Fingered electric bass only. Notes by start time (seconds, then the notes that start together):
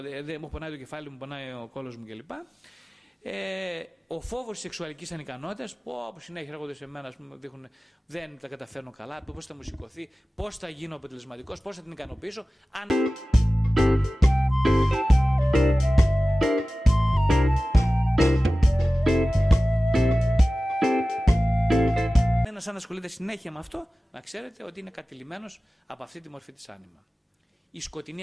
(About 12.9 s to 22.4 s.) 13.35 A1
13.79 G1
14.23 C2
14.68 G1
15.11 C2
15.55 C2
15.99 G1
16.87 A1
17.13 G1
17.31 C2
17.75 A#1
18.20 C2
18.63 F1
19.35 G1
19.52 A1
19.97 A#1
21.28 A1
22.16 A#1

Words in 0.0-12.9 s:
δεν μου πονάει το κεφάλι, μου πονάει ο κόλος μου κλπ. Ε, ο φόβος της σεξουαλικής ανικανότητας, που όπως συνέχεια έρχονται σε μένα, πούμε, δείχνουν δεν τα καταφέρνω καλά, πώς θα μου σηκωθεί, πώς θα γίνω αποτελεσματικός, πώς θα την ικανοποιήσω. Αν